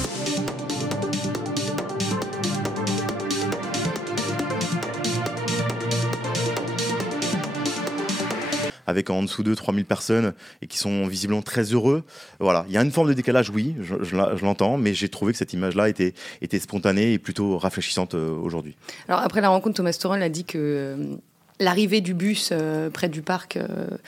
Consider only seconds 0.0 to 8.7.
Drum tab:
HH |xxoxxxoxxxoxxxox|xxoxxxoxxxoxxxox|xxoxxxoxxxoxxxox|xxoxxxoxxxoxxxox|
T2 |----------------|----------------|----------------|----------------|
BD |o---o-o-o---o---|o---o---o---o---|o---o-o-o---o---|o---o---o---o---|

HH |xxoxxxoxxxoxxxox|
T2 |---o------------|
BD |o---o---o---o---|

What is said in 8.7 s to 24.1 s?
avec en dessous d'eux 3000 personnes et qui sont visiblement très heureux. Voilà, il y a une forme de décalage, oui, je, je, l'entends, mais j'ai trouvé que cette image-là était, était spontanée et plutôt rafraîchissante euh, aujourd'hui. Alors après la rencontre, Thomas Tuchel a dit que euh, l'arrivée du bus euh, près du parc, euh,